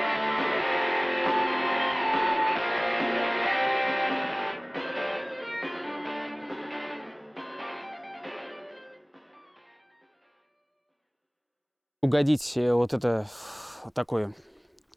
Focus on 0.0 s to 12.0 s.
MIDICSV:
0, 0, Header, 1, 6, 480
1, 0, Start_track
1, 0, Key_signature, -2, "minor"
1, 0, Tempo, 437637
1, 893, Time_signature, 4, 2, 24, 8
1, 13192, End_track
2, 0, Start_track
2, 0, Title_t, "Lead electric guitar"
2, 0, Program_c, 0, 29
2, 0, Note_on_c, 0, 77, 97
2, 54, Note_off_c, 0, 77, 0
2, 54, Note_on_c, 0, 76, 97
2, 626, Note_off_c, 0, 76, 0
2, 1365, Note_on_c, 0, 81, 105
2, 1611, Note_on_c, 0, 84, 104
2, 1614, Note_off_c, 0, 81, 0
2, 2079, Note_on_c, 0, 81, 108
2, 2103, Note_off_c, 0, 84, 0
2, 2528, Note_off_c, 0, 81, 0
2, 2568, Note_on_c, 0, 81, 90
2, 2796, Note_on_c, 0, 77, 103
2, 2814, Note_off_c, 0, 81, 0
2, 3453, Note_off_c, 0, 77, 0
2, 3457, Note_on_c, 0, 74, 74
2, 3510, Note_off_c, 0, 74, 0
2, 3514, Note_on_c, 0, 77, 82
2, 3766, Note_off_c, 0, 77, 0
2, 3774, Note_on_c, 0, 79, 83
2, 4443, Note_off_c, 0, 79, 0
2, 5211, Note_on_c, 0, 72, 96
2, 5904, Note_off_c, 0, 72, 0
2, 5945, Note_on_c, 0, 70, 77
2, 6165, Note_on_c, 0, 65, 71
2, 6166, Note_off_c, 0, 70, 0
2, 6396, Note_off_c, 0, 65, 0
2, 6401, Note_on_c, 0, 62, 96
2, 7800, Note_off_c, 0, 62, 0
2, 8088, Note_on_c, 0, 84, 90
2, 8319, Note_off_c, 0, 84, 0
2, 8345, Note_on_c, 0, 86, 81
2, 8435, Note_off_c, 0, 86, 0
2, 8440, Note_on_c, 0, 84, 79
2, 8559, Note_off_c, 0, 84, 0
2, 8583, Note_on_c, 0, 79, 86
2, 8690, Note_off_c, 0, 79, 0
2, 8693, Note_on_c, 0, 77, 89
2, 8806, Note_off_c, 0, 77, 0
2, 8812, Note_on_c, 0, 79, 97
2, 8925, Note_off_c, 0, 79, 0
2, 8927, Note_on_c, 0, 77, 82
2, 9043, Note_off_c, 0, 77, 0
2, 9064, Note_on_c, 0, 74, 94
2, 9172, Note_off_c, 0, 74, 0
2, 9210, Note_on_c, 0, 72, 88
2, 9306, Note_off_c, 0, 72, 0
2, 9315, Note_on_c, 0, 74, 89
2, 9534, Note_off_c, 0, 74, 0
2, 9552, Note_on_c, 0, 72, 95
2, 9773, Note_off_c, 0, 72, 0
2, 10244, Note_on_c, 0, 86, 94
2, 10365, Note_off_c, 0, 86, 0
2, 10365, Note_on_c, 0, 85, 91
2, 10461, Note_off_c, 0, 85, 0
2, 10461, Note_on_c, 0, 84, 82
2, 10591, Note_off_c, 0, 84, 0
2, 10591, Note_on_c, 0, 82, 84
2, 10742, Note_off_c, 0, 82, 0
2, 10742, Note_on_c, 0, 79, 84
2, 10853, Note_off_c, 0, 79, 0
2, 10872, Note_on_c, 0, 82, 86
2, 10981, Note_off_c, 0, 82, 0
2, 10981, Note_on_c, 0, 79, 85
2, 11116, Note_off_c, 0, 79, 0
2, 11116, Note_on_c, 0, 77, 96
2, 11221, Note_off_c, 0, 77, 0
2, 11232, Note_on_c, 0, 74, 90
2, 12158, Note_off_c, 0, 74, 0
2, 13192, End_track
3, 0, Start_track
3, 0, Title_t, "Distorted electric guitar"
3, 0, Program_c, 1, 30
3, 0, Note_on_c, 1, 50, 104
3, 0, Note_on_c, 1, 57, 103
3, 0, Note_on_c, 1, 62, 110
3, 634, Note_off_c, 1, 50, 0
3, 638, Note_on_c, 1, 41, 97
3, 643, Note_off_c, 1, 57, 0
3, 653, Note_off_c, 1, 62, 0
3, 657, Note_on_c, 1, 48, 108
3, 674, Note_on_c, 1, 53, 112
3, 2545, Note_off_c, 1, 41, 0
3, 2555, Note_off_c, 1, 48, 0
3, 2563, Note_off_c, 1, 53, 0
3, 2800, Note_on_c, 1, 46, 107
3, 2814, Note_on_c, 1, 53, 111
3, 2830, Note_on_c, 1, 58, 109
3, 3746, Note_off_c, 1, 46, 0
3, 3753, Note_off_c, 1, 53, 0
3, 3757, Note_on_c, 1, 48, 101
3, 3761, Note_off_c, 1, 58, 0
3, 3777, Note_on_c, 1, 55, 104
3, 3789, Note_on_c, 1, 60, 114
3, 4704, Note_off_c, 1, 48, 0
3, 4706, Note_off_c, 1, 55, 0
3, 4712, Note_on_c, 1, 43, 96
3, 4718, Note_on_c, 1, 50, 93
3, 4719, Note_on_c, 1, 55, 105
3, 4720, Note_off_c, 1, 60, 0
3, 4909, Note_off_c, 1, 43, 0
3, 4912, Note_off_c, 1, 50, 0
3, 4912, Note_off_c, 1, 55, 0
3, 5444, Note_on_c, 1, 43, 89
3, 5453, Note_on_c, 1, 50, 98
3, 5456, Note_on_c, 1, 55, 98
3, 5634, Note_off_c, 1, 43, 0
3, 5639, Note_off_c, 1, 50, 0
3, 5641, Note_off_c, 1, 55, 0
3, 6639, Note_on_c, 1, 50, 90
3, 6651, Note_on_c, 1, 57, 97
3, 6652, Note_on_c, 1, 62, 100
3, 6833, Note_off_c, 1, 50, 0
3, 6838, Note_off_c, 1, 57, 0
3, 6839, Note_off_c, 1, 62, 0
3, 7363, Note_on_c, 1, 50, 90
3, 7371, Note_on_c, 1, 57, 84
3, 7379, Note_on_c, 1, 62, 92
3, 7555, Note_off_c, 1, 50, 0
3, 7559, Note_off_c, 1, 57, 0
3, 7563, Note_off_c, 1, 62, 0
3, 8321, Note_on_c, 1, 41, 92
3, 8326, Note_on_c, 1, 48, 89
3, 8330, Note_on_c, 1, 53, 106
3, 8515, Note_off_c, 1, 41, 0
3, 8517, Note_off_c, 1, 48, 0
3, 8519, Note_off_c, 1, 53, 0
3, 9030, Note_on_c, 1, 41, 103
3, 9037, Note_on_c, 1, 48, 97
3, 9048, Note_on_c, 1, 53, 97
3, 9230, Note_off_c, 1, 41, 0
3, 9234, Note_off_c, 1, 48, 0
3, 9239, Note_off_c, 1, 53, 0
3, 10488, Note_on_c, 1, 46, 93
3, 10496, Note_on_c, 1, 53, 89
3, 10504, Note_on_c, 1, 58, 104
3, 10682, Note_off_c, 1, 46, 0
3, 10686, Note_off_c, 1, 53, 0
3, 10690, Note_off_c, 1, 58, 0
3, 11209, Note_on_c, 1, 46, 75
3, 11211, Note_on_c, 1, 53, 87
3, 11220, Note_on_c, 1, 58, 88
3, 11404, Note_off_c, 1, 46, 0
3, 11405, Note_off_c, 1, 53, 0
3, 11409, Note_off_c, 1, 58, 0
3, 13192, End_track
4, 0, Start_track
4, 0, Title_t, "Overdriven electric guitar"
4, 0, Program_c, 2, 29
4, 0, Note_on_c, 2, 50, 97
4, 0, Note_on_c, 2, 57, 120
4, 0, Note_on_c, 2, 62, 100
4, 147, Note_off_c, 2, 50, 0
4, 153, Note_off_c, 2, 57, 0
4, 158, Note_off_c, 2, 62, 0
4, 160, Note_on_c, 2, 50, 92
4, 166, Note_on_c, 2, 57, 96
4, 171, Note_on_c, 2, 62, 98
4, 402, Note_off_c, 2, 57, 0
4, 403, Note_off_c, 2, 50, 0
4, 413, Note_off_c, 2, 62, 0
4, 415, Note_on_c, 2, 57, 96
4, 416, Note_on_c, 2, 50, 78
4, 426, Note_on_c, 2, 62, 100
4, 640, Note_off_c, 2, 50, 0
4, 640, Note_off_c, 2, 57, 0
4, 645, Note_off_c, 2, 62, 0
4, 650, Note_on_c, 2, 41, 104
4, 662, Note_on_c, 2, 53, 101
4, 663, Note_on_c, 2, 48, 102
4, 876, Note_off_c, 2, 41, 0
4, 885, Note_off_c, 2, 48, 0
4, 889, Note_off_c, 2, 53, 0
4, 890, Note_on_c, 2, 41, 95
4, 898, Note_on_c, 2, 48, 96
4, 902, Note_on_c, 2, 53, 90
4, 1114, Note_off_c, 2, 41, 0
4, 1121, Note_off_c, 2, 48, 0
4, 1123, Note_off_c, 2, 53, 0
4, 1127, Note_on_c, 2, 41, 77
4, 1134, Note_on_c, 2, 48, 89
4, 1137, Note_on_c, 2, 53, 111
4, 1359, Note_off_c, 2, 41, 0
4, 1364, Note_off_c, 2, 48, 0
4, 1370, Note_off_c, 2, 53, 0
4, 1372, Note_on_c, 2, 41, 83
4, 1377, Note_on_c, 2, 48, 101
4, 1383, Note_on_c, 2, 53, 91
4, 1601, Note_off_c, 2, 41, 0
4, 1608, Note_off_c, 2, 48, 0
4, 1613, Note_off_c, 2, 53, 0
4, 1614, Note_on_c, 2, 41, 88
4, 1621, Note_on_c, 2, 48, 102
4, 1626, Note_on_c, 2, 53, 98
4, 1847, Note_off_c, 2, 41, 0
4, 1849, Note_off_c, 2, 48, 0
4, 1854, Note_off_c, 2, 53, 0
4, 1860, Note_on_c, 2, 41, 102
4, 1862, Note_on_c, 2, 48, 103
4, 1867, Note_on_c, 2, 53, 123
4, 2076, Note_off_c, 2, 41, 0
4, 2081, Note_off_c, 2, 48, 0
4, 2086, Note_off_c, 2, 53, 0
4, 2090, Note_on_c, 2, 41, 87
4, 2094, Note_on_c, 2, 48, 103
4, 2099, Note_on_c, 2, 53, 104
4, 2322, Note_off_c, 2, 41, 0
4, 2329, Note_off_c, 2, 48, 0
4, 2330, Note_off_c, 2, 53, 0
4, 2335, Note_on_c, 2, 41, 92
4, 2342, Note_on_c, 2, 48, 92
4, 2343, Note_on_c, 2, 53, 100
4, 2561, Note_off_c, 2, 48, 0
4, 2562, Note_off_c, 2, 41, 0
4, 2569, Note_off_c, 2, 53, 0
4, 2575, Note_on_c, 2, 41, 99
4, 2575, Note_on_c, 2, 48, 97
4, 2583, Note_on_c, 2, 53, 117
4, 2796, Note_off_c, 2, 41, 0
4, 2796, Note_off_c, 2, 48, 0
4, 2800, Note_off_c, 2, 53, 0
4, 2820, Note_on_c, 2, 46, 86
4, 2824, Note_on_c, 2, 53, 88
4, 2829, Note_on_c, 2, 58, 95
4, 3041, Note_off_c, 2, 46, 0
4, 3051, Note_off_c, 2, 53, 0
4, 3055, Note_on_c, 2, 46, 94
4, 3056, Note_off_c, 2, 58, 0
4, 3064, Note_on_c, 2, 53, 101
4, 3069, Note_on_c, 2, 58, 94
4, 3275, Note_off_c, 2, 46, 0
4, 3284, Note_off_c, 2, 53, 0
4, 3288, Note_off_c, 2, 58, 0
4, 3288, Note_on_c, 2, 46, 81
4, 3297, Note_on_c, 2, 53, 86
4, 3302, Note_on_c, 2, 58, 96
4, 3526, Note_off_c, 2, 46, 0
4, 3534, Note_off_c, 2, 53, 0
4, 3540, Note_off_c, 2, 58, 0
4, 3540, Note_on_c, 2, 46, 82
4, 3547, Note_on_c, 2, 53, 88
4, 3553, Note_on_c, 2, 58, 87
4, 3757, Note_off_c, 2, 46, 0
4, 3761, Note_off_c, 2, 53, 0
4, 3764, Note_off_c, 2, 58, 0
4, 3769, Note_on_c, 2, 48, 98
4, 3776, Note_on_c, 2, 55, 103
4, 3780, Note_on_c, 2, 60, 112
4, 3994, Note_off_c, 2, 48, 0
4, 3999, Note_off_c, 2, 60, 0
4, 4003, Note_off_c, 2, 55, 0
4, 4007, Note_on_c, 2, 48, 94
4, 4012, Note_on_c, 2, 60, 92
4, 4016, Note_on_c, 2, 55, 96
4, 4224, Note_off_c, 2, 48, 0
4, 4226, Note_off_c, 2, 55, 0
4, 4237, Note_on_c, 2, 48, 81
4, 4238, Note_off_c, 2, 60, 0
4, 4239, Note_on_c, 2, 55, 92
4, 4251, Note_on_c, 2, 60, 91
4, 4467, Note_off_c, 2, 48, 0
4, 4476, Note_off_c, 2, 55, 0
4, 4478, Note_off_c, 2, 60, 0
4, 4480, Note_on_c, 2, 48, 83
4, 4489, Note_on_c, 2, 55, 102
4, 4492, Note_on_c, 2, 60, 90
4, 4707, Note_off_c, 2, 48, 0
4, 4711, Note_off_c, 2, 55, 0
4, 4712, Note_off_c, 2, 60, 0
4, 13192, End_track
5, 0, Start_track
5, 0, Title_t, "Fingered electric bass"
5, 0, Program_c, 3, 33
5, 176, Note_on_c, 3, 38, 96
5, 341, Note_off_c, 3, 38, 0
5, 413, Note_on_c, 3, 40, 90
5, 578, Note_off_c, 3, 40, 0
5, 653, Note_on_c, 3, 29, 99
5, 818, Note_off_c, 3, 29, 0
5, 890, Note_on_c, 3, 29, 101
5, 1056, Note_off_c, 3, 29, 0
5, 1138, Note_on_c, 3, 29, 87
5, 1301, Note_off_c, 3, 29, 0
5, 1382, Note_on_c, 3, 29, 104
5, 1543, Note_off_c, 3, 29, 0
5, 1620, Note_on_c, 3, 29, 99
5, 1781, Note_off_c, 3, 29, 0
5, 1854, Note_on_c, 3, 29, 97
5, 2182, Note_off_c, 3, 29, 0
5, 2330, Note_on_c, 3, 29, 91
5, 2494, Note_off_c, 3, 29, 0
5, 2567, Note_on_c, 3, 33, 102
5, 2818, Note_off_c, 3, 33, 0
5, 2818, Note_on_c, 3, 34, 107
5, 3144, Note_off_c, 3, 34, 0
5, 3297, Note_on_c, 3, 46, 98
5, 3458, Note_off_c, 3, 46, 0
5, 3535, Note_on_c, 3, 34, 95
5, 3696, Note_off_c, 3, 34, 0
5, 3771, Note_on_c, 3, 36, 95
5, 3933, Note_off_c, 3, 36, 0
5, 4002, Note_on_c, 3, 36, 95
5, 4167, Note_off_c, 3, 36, 0
5, 4250, Note_on_c, 3, 36, 90
5, 4412, Note_off_c, 3, 36, 0
5, 4483, Note_on_c, 3, 29, 99
5, 4731, Note_off_c, 3, 29, 0
5, 4731, Note_on_c, 3, 31, 88
5, 4890, Note_off_c, 3, 31, 0
5, 4966, Note_on_c, 3, 31, 81
5, 5127, Note_off_c, 3, 31, 0
5, 5203, Note_on_c, 3, 31, 86
5, 5365, Note_off_c, 3, 31, 0
5, 5445, Note_on_c, 3, 31, 96
5, 5606, Note_off_c, 3, 31, 0
5, 5679, Note_on_c, 3, 31, 90
5, 5842, Note_off_c, 3, 31, 0
5, 5911, Note_on_c, 3, 31, 88
5, 6077, Note_off_c, 3, 31, 0
5, 6160, Note_on_c, 3, 31, 86
5, 6323, Note_off_c, 3, 31, 0
5, 6411, Note_on_c, 3, 37, 81
5, 6570, Note_off_c, 3, 37, 0
5, 6644, Note_on_c, 3, 38, 91
5, 6806, Note_off_c, 3, 38, 0
5, 6886, Note_on_c, 3, 38, 78
5, 7047, Note_off_c, 3, 38, 0
5, 7132, Note_on_c, 3, 38, 88
5, 7292, Note_off_c, 3, 38, 0
5, 7377, Note_on_c, 3, 38, 96
5, 7535, Note_off_c, 3, 38, 0
5, 7607, Note_on_c, 3, 38, 86
5, 7768, Note_off_c, 3, 38, 0
5, 7832, Note_on_c, 3, 38, 85
5, 7998, Note_off_c, 3, 38, 0
5, 8088, Note_on_c, 3, 40, 78
5, 8249, Note_off_c, 3, 40, 0
5, 8326, Note_on_c, 3, 29, 92
5, 8488, Note_off_c, 3, 29, 0
5, 8568, Note_on_c, 3, 29, 87
5, 8730, Note_off_c, 3, 29, 0
5, 8809, Note_on_c, 3, 29, 83
5, 8970, Note_off_c, 3, 29, 0
5, 9046, Note_on_c, 3, 29, 87
5, 9209, Note_off_c, 3, 29, 0
5, 9290, Note_on_c, 3, 29, 93
5, 9452, Note_off_c, 3, 29, 0
5, 9535, Note_on_c, 3, 29, 81
5, 9695, Note_off_c, 3, 29, 0
5, 9774, Note_on_c, 3, 29, 82
5, 9935, Note_off_c, 3, 29, 0
5, 10022, Note_on_c, 3, 29, 80
5, 10180, Note_off_c, 3, 29, 0
5, 10260, Note_on_c, 3, 36, 83
5, 10420, Note_off_c, 3, 36, 0
5, 10493, Note_on_c, 3, 34, 89
5, 10655, Note_off_c, 3, 34, 0
5, 10752, Note_on_c, 3, 34, 73
5, 10908, Note_off_c, 3, 34, 0
5, 10987, Note_on_c, 3, 34, 86
5, 11145, Note_off_c, 3, 34, 0
5, 11232, Note_on_c, 3, 34, 84
5, 11389, Note_off_c, 3, 34, 0
5, 11480, Note_on_c, 3, 34, 79
5, 11634, Note_off_c, 3, 34, 0
5, 11713, Note_on_c, 3, 34, 77
5, 11870, Note_off_c, 3, 34, 0
5, 11955, Note_on_c, 3, 46, 70
5, 12111, Note_off_c, 3, 46, 0
5, 12193, Note_on_c, 3, 34, 79
5, 12350, Note_off_c, 3, 34, 0
5, 13192, End_track
6, 0, Start_track
6, 0, Title_t, "Drums"
6, 173, Note_on_c, 9, 36, 97
6, 176, Note_on_c, 9, 49, 71
6, 282, Note_off_c, 9, 36, 0
6, 286, Note_off_c, 9, 49, 0
6, 415, Note_on_c, 9, 49, 94
6, 424, Note_on_c, 9, 38, 105
6, 525, Note_off_c, 9, 49, 0
6, 533, Note_off_c, 9, 38, 0
6, 652, Note_on_c, 9, 36, 97
6, 652, Note_on_c, 9, 49, 109
6, 761, Note_off_c, 9, 36, 0
6, 761, Note_off_c, 9, 49, 0
6, 890, Note_on_c, 9, 49, 97
6, 1000, Note_off_c, 9, 49, 0
6, 1131, Note_on_c, 9, 36, 86
6, 1131, Note_on_c, 9, 49, 77
6, 1241, Note_off_c, 9, 36, 0
6, 1241, Note_off_c, 9, 49, 0
6, 1375, Note_on_c, 9, 49, 89
6, 1384, Note_on_c, 9, 38, 115
6, 1485, Note_off_c, 9, 49, 0
6, 1494, Note_off_c, 9, 38, 0
6, 1623, Note_on_c, 9, 49, 70
6, 1733, Note_off_c, 9, 49, 0
6, 1861, Note_on_c, 9, 49, 89
6, 1970, Note_off_c, 9, 49, 0
6, 2094, Note_on_c, 9, 36, 98
6, 2096, Note_on_c, 9, 49, 65
6, 2204, Note_off_c, 9, 36, 0
6, 2206, Note_off_c, 9, 49, 0
6, 2334, Note_on_c, 9, 49, 85
6, 2342, Note_on_c, 9, 38, 113
6, 2443, Note_off_c, 9, 49, 0
6, 2452, Note_off_c, 9, 38, 0
6, 2582, Note_on_c, 9, 49, 68
6, 2692, Note_off_c, 9, 49, 0
6, 2812, Note_on_c, 9, 49, 93
6, 2814, Note_on_c, 9, 36, 127
6, 2921, Note_off_c, 9, 49, 0
6, 2923, Note_off_c, 9, 36, 0
6, 3047, Note_on_c, 9, 49, 66
6, 3050, Note_on_c, 9, 36, 94
6, 3157, Note_off_c, 9, 49, 0
6, 3159, Note_off_c, 9, 36, 0
6, 3282, Note_on_c, 9, 49, 80
6, 3291, Note_on_c, 9, 38, 109
6, 3392, Note_off_c, 9, 49, 0
6, 3401, Note_off_c, 9, 38, 0
6, 3521, Note_on_c, 9, 49, 69
6, 3631, Note_off_c, 9, 49, 0
6, 3756, Note_on_c, 9, 49, 92
6, 3865, Note_off_c, 9, 49, 0
6, 3991, Note_on_c, 9, 49, 72
6, 4001, Note_on_c, 9, 36, 101
6, 4100, Note_off_c, 9, 49, 0
6, 4111, Note_off_c, 9, 36, 0
6, 4256, Note_on_c, 9, 38, 67
6, 4365, Note_off_c, 9, 38, 0
6, 4495, Note_on_c, 9, 38, 99
6, 4605, Note_off_c, 9, 38, 0
6, 4606, Note_on_c, 9, 43, 102
6, 4716, Note_off_c, 9, 43, 0
6, 4726, Note_on_c, 9, 36, 100
6, 4727, Note_on_c, 9, 46, 53
6, 4836, Note_off_c, 9, 36, 0
6, 4837, Note_off_c, 9, 46, 0
6, 5207, Note_on_c, 9, 46, 50
6, 5216, Note_on_c, 9, 38, 100
6, 5317, Note_off_c, 9, 46, 0
6, 5325, Note_off_c, 9, 38, 0
6, 5695, Note_on_c, 9, 46, 48
6, 5804, Note_off_c, 9, 46, 0
6, 6162, Note_on_c, 9, 46, 47
6, 6171, Note_on_c, 9, 38, 111
6, 6272, Note_off_c, 9, 46, 0
6, 6280, Note_off_c, 9, 38, 0
6, 6633, Note_on_c, 9, 46, 48
6, 6640, Note_on_c, 9, 36, 110
6, 6743, Note_off_c, 9, 46, 0
6, 6750, Note_off_c, 9, 36, 0
6, 7012, Note_on_c, 9, 38, 29
6, 7118, Note_on_c, 9, 46, 44
6, 7121, Note_off_c, 9, 38, 0
6, 7126, Note_on_c, 9, 38, 106
6, 7227, Note_off_c, 9, 46, 0
6, 7236, Note_off_c, 9, 38, 0
6, 7600, Note_on_c, 9, 46, 46
6, 7710, Note_off_c, 9, 46, 0
6, 8069, Note_on_c, 9, 46, 49
6, 8078, Note_on_c, 9, 38, 96
6, 8179, Note_off_c, 9, 46, 0
6, 8187, Note_off_c, 9, 38, 0
6, 8560, Note_on_c, 9, 46, 49
6, 8670, Note_off_c, 9, 46, 0
6, 8932, Note_on_c, 9, 38, 31
6, 9040, Note_on_c, 9, 46, 47
6, 9041, Note_off_c, 9, 38, 0
6, 9048, Note_on_c, 9, 38, 108
6, 9149, Note_off_c, 9, 46, 0
6, 9158, Note_off_c, 9, 38, 0
6, 9528, Note_on_c, 9, 46, 49
6, 9637, Note_off_c, 9, 46, 0
6, 10016, Note_on_c, 9, 46, 50
6, 10025, Note_on_c, 9, 38, 95
6, 10126, Note_off_c, 9, 46, 0
6, 10134, Note_off_c, 9, 38, 0
6, 10488, Note_on_c, 9, 46, 48
6, 10491, Note_on_c, 9, 36, 99
6, 10597, Note_off_c, 9, 46, 0
6, 10601, Note_off_c, 9, 36, 0
6, 10865, Note_on_c, 9, 38, 31
6, 10974, Note_on_c, 9, 46, 45
6, 10975, Note_off_c, 9, 38, 0
6, 10983, Note_on_c, 9, 38, 101
6, 11084, Note_off_c, 9, 46, 0
6, 11093, Note_off_c, 9, 38, 0
6, 11462, Note_on_c, 9, 46, 42
6, 11572, Note_off_c, 9, 46, 0
6, 11934, Note_on_c, 9, 46, 47
6, 11943, Note_on_c, 9, 38, 96
6, 12044, Note_off_c, 9, 46, 0
6, 12053, Note_off_c, 9, 38, 0
6, 12191, Note_on_c, 9, 38, 50
6, 12300, Note_off_c, 9, 38, 0
6, 12307, Note_on_c, 9, 38, 80
6, 12417, Note_off_c, 9, 38, 0
6, 13192, End_track
0, 0, End_of_file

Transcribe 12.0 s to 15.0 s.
угодить э, вот это такое